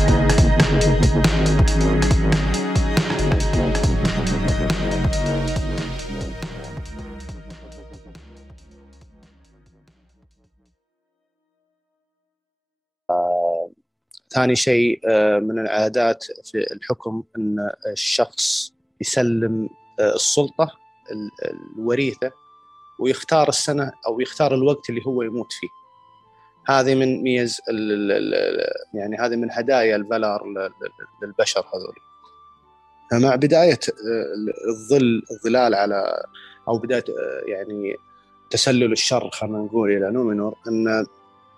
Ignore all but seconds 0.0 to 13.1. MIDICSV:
0, 0, Header, 1, 5, 480
1, 0, Start_track
1, 0, Tempo, 431655
1, 423, Time_signature, 4, 2, 24, 8
1, 14556, End_track
2, 0, Start_track
2, 0, Title_t, "Synth texture"
2, 0, Program_c, 0, 99
2, 0, Note_on_c, 0, 63, 87
2, 0, Note_on_c, 0, 75, 88
2, 11955, Note_off_c, 0, 63, 0
2, 11955, Note_off_c, 0, 75, 0
2, 14556, End_track
3, 0, Start_track
3, 0, Title_t, "Synth drone"
3, 0, Program_c, 1, 95
3, 0, Note_on_c, 1, 51, 82
3, 0, Note_on_c, 1, 59, 70
3, 0, Note_on_c, 1, 68, 90
3, 385, Note_off_c, 1, 51, 0
3, 385, Note_off_c, 1, 59, 0
3, 385, Note_off_c, 1, 68, 0
3, 422, Note_on_c, 1, 54, 80
3, 423, Note_on_c, 1, 61, 74
3, 423, Note_on_c, 1, 68, 88
3, 4224, Note_off_c, 1, 61, 0
3, 4224, Note_off_c, 1, 68, 0
3, 4265, Note_on_c, 1, 63, 73
3, 4265, Note_on_c, 1, 70, 86
3, 8058, Note_off_c, 1, 54, 0
3, 8065, Note_off_c, 1, 63, 0
3, 8103, Note_on_c, 1, 61, 71
3, 8104, Note_on_c, 1, 53, 76
3, 11899, Note_off_c, 1, 70, 0
3, 11904, Note_off_c, 1, 61, 0
3, 11905, Note_off_c, 1, 53, 0
3, 14556, End_track
4, 0, Start_track
4, 0, Title_t, "Wobble bass"
4, 0, Program_c, 2, 39
4, 0, Note_on_c, 2, 30, 94
4, 407, Note_off_c, 2, 30, 0
4, 423, Note_on_c, 2, 30, 91
4, 1367, Note_off_c, 2, 30, 0
4, 1382, Note_on_c, 2, 32, 95
4, 2807, Note_off_c, 2, 32, 0
4, 3543, Note_on_c, 2, 30, 92
4, 4248, Note_off_c, 2, 30, 0
4, 4264, Note_on_c, 2, 27, 92
4, 5208, Note_off_c, 2, 27, 0
4, 5223, Note_on_c, 2, 30, 91
4, 6648, Note_off_c, 2, 30, 0
4, 6663, Note_on_c, 2, 27, 92
4, 7607, Note_off_c, 2, 27, 0
4, 7622, Note_on_c, 2, 37, 98
4, 8087, Note_off_c, 2, 37, 0
4, 8103, Note_on_c, 2, 34, 90
4, 9048, Note_off_c, 2, 34, 0
4, 9062, Note_on_c, 2, 37, 95
4, 10487, Note_off_c, 2, 37, 0
4, 10502, Note_on_c, 2, 32, 91
4, 10967, Note_off_c, 2, 32, 0
4, 10983, Note_on_c, 2, 35, 90
4, 11928, Note_off_c, 2, 35, 0
4, 14556, End_track
5, 0, Start_track
5, 0, Title_t, "Drums"
5, 89, Note_on_c, 9, 36, 63
5, 89, Note_on_c, 9, 42, 38
5, 200, Note_off_c, 9, 36, 0
5, 200, Note_off_c, 9, 42, 0
5, 328, Note_on_c, 9, 37, 52
5, 328, Note_on_c, 9, 42, 66
5, 423, Note_off_c, 9, 42, 0
5, 423, Note_on_c, 9, 36, 117
5, 423, Note_on_c, 9, 42, 80
5, 439, Note_off_c, 9, 37, 0
5, 534, Note_off_c, 9, 36, 0
5, 534, Note_off_c, 9, 42, 0
5, 663, Note_on_c, 9, 37, 59
5, 663, Note_on_c, 9, 38, 65
5, 663, Note_on_c, 9, 42, 51
5, 775, Note_off_c, 9, 37, 0
5, 775, Note_off_c, 9, 38, 0
5, 775, Note_off_c, 9, 42, 0
5, 903, Note_on_c, 9, 42, 79
5, 1015, Note_off_c, 9, 42, 0
5, 1143, Note_on_c, 9, 36, 61
5, 1144, Note_on_c, 9, 42, 54
5, 1254, Note_off_c, 9, 36, 0
5, 1255, Note_off_c, 9, 42, 0
5, 1383, Note_on_c, 9, 38, 118
5, 1383, Note_on_c, 9, 42, 80
5, 1494, Note_off_c, 9, 38, 0
5, 1494, Note_off_c, 9, 42, 0
5, 1623, Note_on_c, 9, 42, 54
5, 1735, Note_off_c, 9, 42, 0
5, 1769, Note_on_c, 9, 36, 102
5, 1864, Note_on_c, 9, 42, 78
5, 1880, Note_off_c, 9, 36, 0
5, 1975, Note_off_c, 9, 42, 0
5, 2009, Note_on_c, 9, 42, 36
5, 2120, Note_off_c, 9, 42, 0
5, 2250, Note_on_c, 9, 37, 53
5, 2250, Note_on_c, 9, 42, 61
5, 2343, Note_on_c, 9, 36, 119
5, 2344, Note_off_c, 9, 42, 0
5, 2344, Note_on_c, 9, 42, 75
5, 2361, Note_off_c, 9, 37, 0
5, 2454, Note_off_c, 9, 36, 0
5, 2455, Note_off_c, 9, 42, 0
5, 2584, Note_on_c, 9, 37, 57
5, 2584, Note_on_c, 9, 38, 63
5, 2584, Note_on_c, 9, 42, 51
5, 2695, Note_off_c, 9, 37, 0
5, 2695, Note_off_c, 9, 38, 0
5, 2695, Note_off_c, 9, 42, 0
5, 2823, Note_on_c, 9, 42, 73
5, 2935, Note_off_c, 9, 42, 0
5, 3063, Note_on_c, 9, 36, 62
5, 3065, Note_on_c, 9, 42, 51
5, 3174, Note_off_c, 9, 36, 0
5, 3176, Note_off_c, 9, 42, 0
5, 3303, Note_on_c, 9, 38, 124
5, 3303, Note_on_c, 9, 42, 78
5, 3415, Note_off_c, 9, 38, 0
5, 3415, Note_off_c, 9, 42, 0
5, 3449, Note_on_c, 9, 37, 70
5, 3544, Note_on_c, 9, 42, 49
5, 3561, Note_off_c, 9, 37, 0
5, 3655, Note_off_c, 9, 42, 0
5, 3689, Note_on_c, 9, 36, 103
5, 3689, Note_on_c, 9, 37, 46
5, 3783, Note_on_c, 9, 42, 78
5, 3800, Note_off_c, 9, 36, 0
5, 3800, Note_off_c, 9, 37, 0
5, 3894, Note_off_c, 9, 42, 0
5, 3929, Note_on_c, 9, 36, 61
5, 3929, Note_on_c, 9, 42, 32
5, 4040, Note_off_c, 9, 36, 0
5, 4040, Note_off_c, 9, 42, 0
5, 4169, Note_on_c, 9, 37, 51
5, 4169, Note_on_c, 9, 42, 61
5, 4264, Note_on_c, 9, 36, 114
5, 4265, Note_off_c, 9, 42, 0
5, 4265, Note_on_c, 9, 42, 74
5, 4280, Note_off_c, 9, 37, 0
5, 4375, Note_off_c, 9, 36, 0
5, 4376, Note_off_c, 9, 42, 0
5, 4504, Note_on_c, 9, 38, 60
5, 4504, Note_on_c, 9, 42, 49
5, 4615, Note_off_c, 9, 38, 0
5, 4615, Note_off_c, 9, 42, 0
5, 4745, Note_on_c, 9, 42, 72
5, 4856, Note_off_c, 9, 42, 0
5, 4983, Note_on_c, 9, 36, 59
5, 4984, Note_on_c, 9, 42, 48
5, 5095, Note_off_c, 9, 36, 0
5, 5096, Note_off_c, 9, 42, 0
5, 5225, Note_on_c, 9, 38, 113
5, 5225, Note_on_c, 9, 42, 73
5, 5336, Note_off_c, 9, 38, 0
5, 5336, Note_off_c, 9, 42, 0
5, 5464, Note_on_c, 9, 42, 48
5, 5575, Note_off_c, 9, 42, 0
5, 5609, Note_on_c, 9, 36, 104
5, 5704, Note_on_c, 9, 42, 75
5, 5721, Note_off_c, 9, 36, 0
5, 5815, Note_off_c, 9, 42, 0
5, 5850, Note_on_c, 9, 42, 33
5, 5961, Note_off_c, 9, 42, 0
5, 6089, Note_on_c, 9, 42, 55
5, 6184, Note_off_c, 9, 42, 0
5, 6184, Note_on_c, 9, 36, 109
5, 6184, Note_on_c, 9, 42, 71
5, 6295, Note_off_c, 9, 36, 0
5, 6295, Note_off_c, 9, 42, 0
5, 6424, Note_on_c, 9, 38, 56
5, 6424, Note_on_c, 9, 42, 47
5, 6535, Note_off_c, 9, 38, 0
5, 6535, Note_off_c, 9, 42, 0
5, 6663, Note_on_c, 9, 42, 73
5, 6775, Note_off_c, 9, 42, 0
5, 6904, Note_on_c, 9, 36, 57
5, 6904, Note_on_c, 9, 42, 48
5, 7015, Note_off_c, 9, 36, 0
5, 7015, Note_off_c, 9, 42, 0
5, 7144, Note_on_c, 9, 38, 112
5, 7144, Note_on_c, 9, 42, 70
5, 7256, Note_off_c, 9, 38, 0
5, 7256, Note_off_c, 9, 42, 0
5, 7383, Note_on_c, 9, 42, 46
5, 7494, Note_off_c, 9, 42, 0
5, 7529, Note_on_c, 9, 36, 97
5, 7623, Note_on_c, 9, 42, 68
5, 7640, Note_off_c, 9, 36, 0
5, 7734, Note_off_c, 9, 42, 0
5, 7769, Note_on_c, 9, 36, 57
5, 7769, Note_on_c, 9, 42, 31
5, 7880, Note_off_c, 9, 36, 0
5, 7880, Note_off_c, 9, 42, 0
5, 8009, Note_on_c, 9, 42, 58
5, 8103, Note_on_c, 9, 36, 111
5, 8104, Note_off_c, 9, 42, 0
5, 8104, Note_on_c, 9, 42, 75
5, 8215, Note_off_c, 9, 36, 0
5, 8215, Note_off_c, 9, 42, 0
5, 8344, Note_on_c, 9, 38, 54
5, 8344, Note_on_c, 9, 42, 49
5, 8456, Note_off_c, 9, 38, 0
5, 8456, Note_off_c, 9, 42, 0
5, 8583, Note_on_c, 9, 42, 73
5, 8694, Note_off_c, 9, 42, 0
5, 8824, Note_on_c, 9, 36, 55
5, 8824, Note_on_c, 9, 42, 48
5, 8935, Note_off_c, 9, 36, 0
5, 8935, Note_off_c, 9, 42, 0
5, 9063, Note_on_c, 9, 38, 104
5, 9063, Note_on_c, 9, 42, 75
5, 9174, Note_off_c, 9, 38, 0
5, 9174, Note_off_c, 9, 42, 0
5, 9303, Note_on_c, 9, 42, 46
5, 9414, Note_off_c, 9, 42, 0
5, 9449, Note_on_c, 9, 36, 93
5, 9543, Note_on_c, 9, 42, 74
5, 9561, Note_off_c, 9, 36, 0
5, 9654, Note_off_c, 9, 42, 0
5, 9688, Note_on_c, 9, 42, 34
5, 9800, Note_off_c, 9, 42, 0
5, 9928, Note_on_c, 9, 42, 57
5, 10022, Note_off_c, 9, 42, 0
5, 10022, Note_on_c, 9, 42, 72
5, 10024, Note_on_c, 9, 36, 104
5, 10133, Note_off_c, 9, 42, 0
5, 10135, Note_off_c, 9, 36, 0
5, 10262, Note_on_c, 9, 38, 53
5, 10262, Note_on_c, 9, 42, 52
5, 10373, Note_off_c, 9, 38, 0
5, 10373, Note_off_c, 9, 42, 0
5, 10503, Note_on_c, 9, 42, 76
5, 10614, Note_off_c, 9, 42, 0
5, 10743, Note_on_c, 9, 42, 51
5, 10744, Note_on_c, 9, 36, 55
5, 10854, Note_off_c, 9, 42, 0
5, 10855, Note_off_c, 9, 36, 0
5, 10982, Note_on_c, 9, 38, 108
5, 10982, Note_on_c, 9, 42, 75
5, 11093, Note_off_c, 9, 38, 0
5, 11093, Note_off_c, 9, 42, 0
5, 11223, Note_on_c, 9, 42, 49
5, 11334, Note_off_c, 9, 42, 0
5, 11369, Note_on_c, 9, 36, 93
5, 11463, Note_on_c, 9, 42, 74
5, 11481, Note_off_c, 9, 36, 0
5, 11574, Note_off_c, 9, 42, 0
5, 11609, Note_on_c, 9, 36, 57
5, 11609, Note_on_c, 9, 42, 35
5, 11720, Note_off_c, 9, 42, 0
5, 11721, Note_off_c, 9, 36, 0
5, 11849, Note_on_c, 9, 42, 63
5, 11960, Note_off_c, 9, 42, 0
5, 14556, End_track
0, 0, End_of_file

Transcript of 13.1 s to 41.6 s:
ثاني شيء آه، من العادات في الحكم إن الشخص يسلم آه، السلطة ال- الوريثة ويختار السنة أو يختار الوقت اللي هو يموت فيه. هذه من ميز يعني هذه من هدايا ل- للبشر هذول. فمع بداية آه، الظل الظلال على أو بداية آه، يعني تسلل الشر خلينا نقول إلى نومينور أن